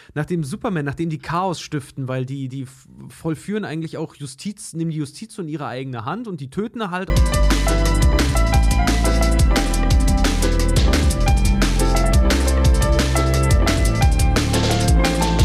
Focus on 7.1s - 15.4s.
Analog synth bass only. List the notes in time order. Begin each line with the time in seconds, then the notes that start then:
Already playing: G1
8.02 C2
8.36 A1
8.54 A1
9.39 E1
10.76 D2
11.10 E1
11.28 F1
12.14 C2
13.51 F1
13.85 A1
14.02 D1
14.88 A1